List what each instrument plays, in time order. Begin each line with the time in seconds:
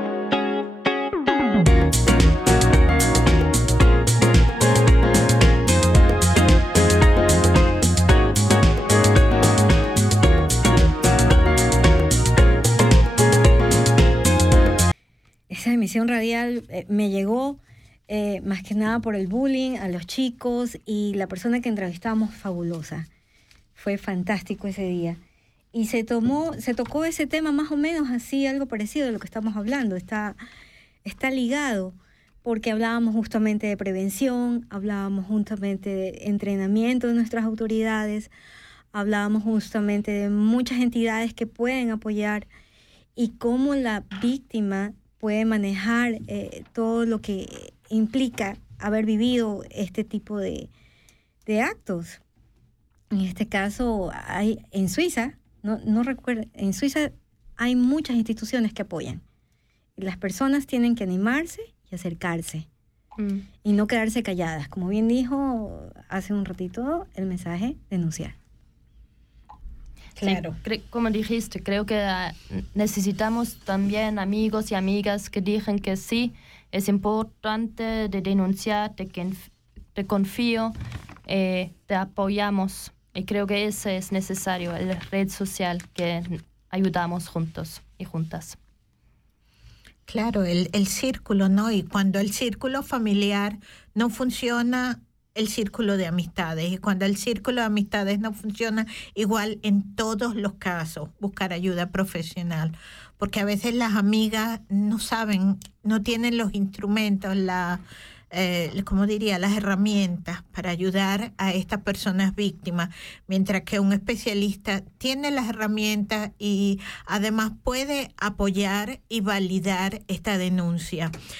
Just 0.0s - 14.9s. Already playing: analog synth pad G#3 F#4 C#5 G#5, grand piano G#3 C#4 D#4 F#4 A#4
0.05 muted clean electric guitar stroke
0.32 clean electric guitar C#4 F#4 G#4
0.86 clean electric guitar C#4 F#4 G#4
1.13 high tom
1.27 clean electric guitar C#4 F#4 G#4, high tom
1.40 mid tom
1.54 mid tom
1.66 fingered electric bass D#2, grand piano F#3 A#3 C#4 F4, clean electric guitar C#4 D#4 F#4 A#4, analog synth pad D#4 F#4 A#4 C#5, kick, closed hi-hat, cabasa, shaker
1.81 high bongo
1.92 fingered electric bass A#1, open hi-hat, cabasa, shaker
2.07 fingered electric bass A#1, grand piano F#3 A#3 C#4 F4, clean electric guitar C#4 D#4 F#4 A#4, closed hi-hat, high bongo, high conga, low conga, cabasa, shaker
2.20 fingered electric bass D#2, kick, snare, closed hi-hat, cabasa, shaker
2.46 fingered electric bass A#1, grand piano F#3 A#3 C#4 F#4, muted clean electric guitar stroke, snare, open hi-hat, high bongo, cabasa, shaker
2.61 fingered electric bass A#1, closed hi-hat, cabasa, shaker
2.73 fingered electric bass D#2, clean electric guitar C#4 D#4 F#4 A#4, kick, closed hi-hat, high bongo, cabasa, shaker
2.88 grand piano F#3 A#3 C#4 F5, high conga
3.00 fingered electric bass A#1, open hi-hat, cabasa, shaker
3.15 fingered electric bass A#1, closed hi-hat, high bongo, cabasa, shaker
3.27 fingered electric bass D#2, grand piano F#3 A#3 C#4 F4, clean electric guitar C#4 D#4 F#4 A#4, kick, snare, closed hi-hat, cabasa, shaker
3.41 high bongo
3.54 fingered electric bass A#1, open hi-hat, high conga, cabasa, shaker
3.68 fingered electric bass A#1, closed hi-hat, cabasa, shaker
3.80 fingered electric bass A#1, grand piano G#3 C4 C#4 F4, analog synth pad A#3 G#5 A#5, clean electric guitar C#4 F4 G#4 A#4, kick, closed hi-hat, high bongo, cabasa, shaker
4.07 fingered electric bass A#2, open hi-hat, high bongo, cabasa, shaker
4.21 fingered electric bass A#2, grand piano G#3 C4 C#4 F4, clean electric guitar C#4 F4 G#4 A#4, closed hi-hat, high conga, low conga, cabasa, shaker
4.34 fingered electric bass A#1, kick, snare, closed hi-hat, cabasa, shaker
4.49 high bongo
4.60 fingered electric bass A#2, grand piano G#3 C#4 G#4 C5, muted clean electric guitar stroke, open hi-hat, cabasa, shaker
4.75 fingered electric bass A#2, closed hi-hat, high bongo, cabasa, shaker
4.87 fingered electric bass A#1, clean electric guitar C#4 F4 G#4 A#4, kick, closed hi-hat, cabasa, shaker
5.02 grand piano G#3 C#4 F4 C5, high conga
5.14 fingered electric bass A#2, snare, open hi-hat, high bongo, cabasa, shaker
5.29 fingered electric bass A#2, closed hi-hat, cabasa, shaker
5.41 fingered electric bass A#1, grand piano G#3 C4 C#4 F4, clean electric guitar C#4 F4 G#4 A#4, kick, snare, closed hi-hat, high bongo, cabasa, shaker
5.67 fingered electric bass F2, clean electric guitar D#4 F4 G#4 C5, analog synth pad F4 C5 D#5 G#5, open hi-hat, high conga, cabasa, shaker
5.82 fingered electric bass F2, closed hi-hat, high bongo, cabasa, shaker
5.94 fingered electric bass F1, grand piano G#3 C4 D#4 F4, kick, closed hi-hat, cabasa, shaker
6.09 high bongo
6.22 fingered electric bass F2, open hi-hat, cabasa, shaker
6.36 fingered electric bass F2, grand piano G#3 C4 D#4 F4, clean electric guitar D#4 F4 G#4 C5, closed hi-hat, high conga, low conga, cabasa, shaker
6.49 fingered electric bass F1, kick, snare, closed hi-hat, high bongo, cabasa, shaker
6.75 fingered electric bass F2, grand piano G#3 C4 D#4 G#4, muted clean electric guitar stroke, snare, open hi-hat, high bongo, cabasa, shaker
6.90 fingered electric bass F2, closed hi-hat, cabasa, shaker
7.02 fingered electric bass F1, clean electric guitar D#4 F4 G#4 D#5, kick, closed hi-hat, cabasa, shaker
7.16 grand piano G#3 C4 D#4 F4, high bongo, high conga
7.29 fingered electric bass F2, open hi-hat, cabasa, shaker
7.44 fingered electric bass F2, closed hi-hat, high bongo, cabasa, shaker
7.55 fingered electric bass F1, grand piano G#3 C4 D#4 F4, clean electric guitar D#4 F4 G#4 C5, kick, snare, closed hi-hat, cabasa, shaker
7.82 fingered electric bass F2, open hi-hat, high bongo, high conga, cabasa, shaker
7.97 fingered electric bass F2, closed hi-hat, cabasa, shaker
8.09 fingered electric bass G#1, analog synth pad G#3 F#4 G#4 C#5, grand piano A#3 C#4 D#4 F#4, clean electric guitar D#4 F#4 G#4 C#5, kick, closed hi-hat, high bongo, cabasa, shaker
8.36 fingered electric bass G#2, open hi-hat, cabasa, shaker
8.50 fingered electric bass G#2, grand piano A#3 C#4 D#4 F#4, clean electric guitar D#4 F#4 G#4 C#5, closed hi-hat, high bongo, high conga, low conga, cabasa, shaker
8.63 fingered electric bass G#1, kick, snare, closed hi-hat, cabasa, shaker
8.77 high bongo
8.89 fingered electric bass G#2, grand piano A#3 C#4 D#4 G#4, muted clean electric guitar stroke, open hi-hat, cabasa, shaker
9.04 fingered electric bass G#2, closed hi-hat, cabasa, shaker
9.16 fingered electric bass G#1, clean electric guitar D#4 F#4 G#4 C#5, kick, closed hi-hat, high bongo, cabasa, shaker
9.30 grand piano A#3 C#4 D#4 F#4, high conga
9.43 fingered electric bass G#2, snare, open hi-hat, high bongo, cabasa, shaker
9.58 fingered electric bass G#2, closed hi-hat, cabasa, shaker
9.70 fingered electric bass G#1, grand piano A#3 C#4 D#4 F#4, clean electric guitar D#4 F#4 G#4 C#5, kick, snare, closed hi-hat, cabasa, shaker
9.84 high bongo
9.96 fingered electric bass G#2, open hi-hat, high conga, cabasa, shaker
10.11 fingered electric bass G#2, closed hi-hat, high bongo, cabasa, shaker
10.23 fingered electric bass D#2, grand piano F#3 A#3 C#4 F4, clean electric guitar D#4 F#4 A#4 C#5, analog synth pad D#4 A#4, kick, closed hi-hat, cabasa, shaker
10.38 high bongo
10.49 fingered electric bass A#1, open hi-hat, cabasa, shaker
10.65 fingered electric bass A#1, grand piano F#3 A#3 C#4 F4, clean electric guitar D#4 F#4 A#4 C#5, closed hi-hat, high bongo, high conga, low conga, cabasa, shaker
10.77 fingered electric bass D#2, kick, snare, closed hi-hat, cabasa, shaker
11.03 fingered electric bass A#1, grand piano F#3 A#3 C#4 F#4, muted clean electric guitar stroke, snare, open hi-hat, high bongo, cabasa, shaker
11.19 fingered electric bass A#1, closed hi-hat, cabasa, shaker
11.30 clean electric guitar D#4 F#4 A#4 C#5, kick, closed hi-hat, high bongo, cabasa, shaker
11.45 grand piano F#3 A#3 C#4 F5, high conga
11.57 fingered electric bass A#1, open hi-hat, cabasa, shaker
11.72 fingered electric bass A#1, closed hi-hat, high bongo, cabasa, shaker
11.84 fingered electric bass D#2, grand piano F#3 A#3 C#4 F4, clean electric guitar D#4 F#4 A#4 C#5, kick, snare, closed hi-hat, cabasa, shaker
11.99 high bongo
12.11 fingered electric bass A#1, open hi-hat, high conga, cabasa, shaker
12.26 fingered electric bass A#1, closed hi-hat, cabasa, shaker
12.37 fingered electric bass A#1, grand piano G#3 C4 C#4 F4, analog synth pad A#3 G#5, clean electric guitar F4 G#4 A#4 C#5, kick, closed hi-hat, high bongo, cabasa, shaker
12.64 fingered electric bass A#2, open hi-hat, high bongo, cabasa, shaker
12.79 fingered electric bass A#2, grand piano G#3 C4 C#4 F4, clean electric guitar F4 G#4 A#4 C5, closed hi-hat, high conga, low conga, cabasa, shaker
12.91 fingered electric bass A#1, kick, snare, closed hi-hat, cabasa, shaker
13.06 high bongo
13.17 fingered electric bass A#2, grand piano G#3 C#4 G#4, muted clean electric guitar stroke, open hi-hat, cabasa, shaker
13.32 fingered electric bass A#2, closed hi-hat, high bongo, cabasa, shaker
13.44 fingered electric bass A#1, clean electric guitar F4 G#4 A#4 C#5, kick, closed hi-hat, cabasa, shaker
13.59 grand piano G#3 C#4 F4, high conga
13.71 fingered electric bass A#2, snare, open hi-hat, high bongo, cabasa, shaker
13.86 fingered electric bass A#2, closed hi-hat, cabasa, shaker
13.98 fingered electric bass A#1, grand piano G#3 C4 C#4 F4, clean electric guitar F4 G#4 A#4 C5, kick, snare, closed hi-hat, high bongo, cabasa, shaker
14.25 fingered electric bass F2, clean electric guitar D#4 F4 G#4 C5, analog synth pad F4 C5 D#5, open hi-hat, high conga, cabasa, shaker
14.39 fingered electric bass F2, closed hi-hat, high bongo, cabasa, shaker
14.52 fingered electric bass F1, grand piano G#3 C4 D#4 F4, kick, closed hi-hat, cabasa, shaker
14.66 high bongo
14.79 fingered electric bass F2, open hi-hat, cabasa, shaker